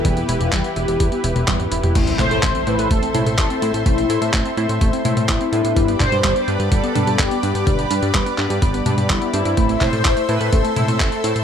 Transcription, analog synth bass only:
X:1
M:4/4
L:1/16
Q:1/4=126
K:Am
V:1 name="Analog synth bass" clef=bass
E,,2 E,,, E,,, E,, z E,,, E,,, E,, z E,,, E,,, E,,2 E,,, E,,, | A,,,2 A,, A,, A,,, z A,, A,, A,,, z A,, A,, A,,, z A,, A,, | A,,,2 A,, A,, A,,, z A,, A,, A,,, z A,, A,, A,,, z A,, A,, | G,,,2 G,, G,, G,,, z G,, G,, G,,, z G,, G,, G,,, z G,, G,, |
G,,,2 G,, G,, G,,, z G,, G,, G,,,2 G,, G,, G,,, z G,, G,, | A,,,2 A,, A,, A,,, z A,, A,, A,,, z A,, A,, A,,, z A,, A,, |]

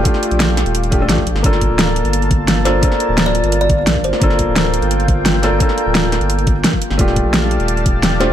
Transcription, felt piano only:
X:1
M:4/4
L:1/16
Q:1/4=173
K:Gm
V:1 name="Felt piano"
[A,DFG]8- [A,DFG]2 [A,DFG] [A,DFA] [A,DFG] z3 | [B,DFA]12- [B,DFA]2 [B,DFA]2 | [B,DFA]8- [B,DFA]3 z4 z | [B,DFA]12- [B,DFA]2 [B,DFA]2 |
[B,DFA]8- [B,DFA]3 z4 z | [A,DFG]12- [A,DFG]2 [A,DFG]2 |]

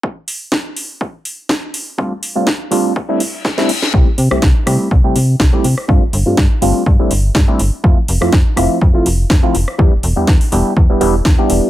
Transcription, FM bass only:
X:1
M:4/4
L:1/16
Q:"Swing 16ths" 1/4=123
K:C
V:1 name="FM bass" clef=bass
z16 | z16 | C,, z C, C,, C,, z C, z C,, C, C,2 C,, z C, z | G,, G,,, G,,, G,, G,, z G,,, z G,, G,,, G,,,2 G,, z G,,, z |
F,, z F,,, z F,, z F,,, z F,, F,,, F,,,2 F,, z F,,, z | E,, E,,, E,,, E,, E,, z E,,, z E,, E,,, E,,,2 E,, z E,,, z |]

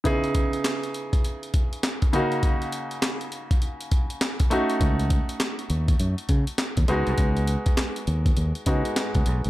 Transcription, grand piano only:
X:1
M:4/4
L:1/8
Q:"Swing 16ths" 1/4=101
K:C#m
V:1 name="Grand piano"
[C,B,DEG]6- [C,B,DEG] [C,^A,CDF]- | [C,^A,CDF]6- [C,A,CDF] [=A,CDF]- | [A,CDF]6- [A,CDF] [G,B,DF]- | [G,B,DF]4- [G,B,DF] [G,B,DF]3 |]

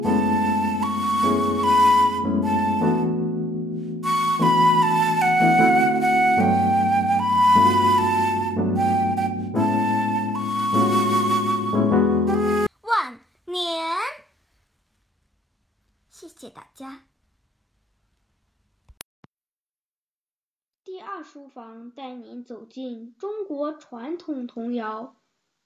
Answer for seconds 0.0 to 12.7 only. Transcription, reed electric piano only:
X:1
M:4/4
L:1/16
Q:"Swing 16ths" 1/4=76
K:A
V:1 name="Reed electric piano"
[F,,G,A,B,CE]4- [F,,G,A,B,CE] z [F,,A,B,CEG]4 z [F,,G,A,B,CE]3 [E,A,B,DF]2- | [E,A,B,DF]4 z2 [E,A,B,DF]4 z [E,A,B,DE] [D,A,=CEF]3 z | [=G,,F,A,B,D]4- [G,,F,A,B,D] z [G,,A,B,D=F^F]4 z [G,,F,A,B,D]4 z | [A,,G,B,CE]4- [A,,G,B,CE] z [A,,G,B,C=F^F]4 z [A,,G,B,CE] [E,,G,B,DF]3 z |]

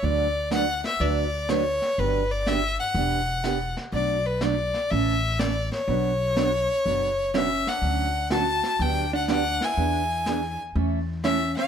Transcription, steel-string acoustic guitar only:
X:1
M:4/4
L:1/8
Q:"Swing" 1/4=123
K:D
V:1 name="Steel-string acoustic guitar"
[D,F,A,DFB] z [D,F,A,DFB] z [D,F,A,DFB] z [D,F,A,DFB] z | [D,F,B,DG] z [D,F,B,DG] z [E,B,DG] z [E,B,DG] z | [B,,F,A,DF] z [B,,F,A,DF] z [C,E,A,CA] z [C,E,A,CA] z | [B,,F,B,DFc] z [B,,F,B,DFc] z [B,,F,B,DFc] z [B,,F,B,DFc] z |
[D,F,A,CF] z [D,F,A,CF] z [D,F,B,DG] z [D,F,B,DG] z | [E,B,D^G] z [E,B,DG] z [E,A,CEA] z [E,A,CEA] z |]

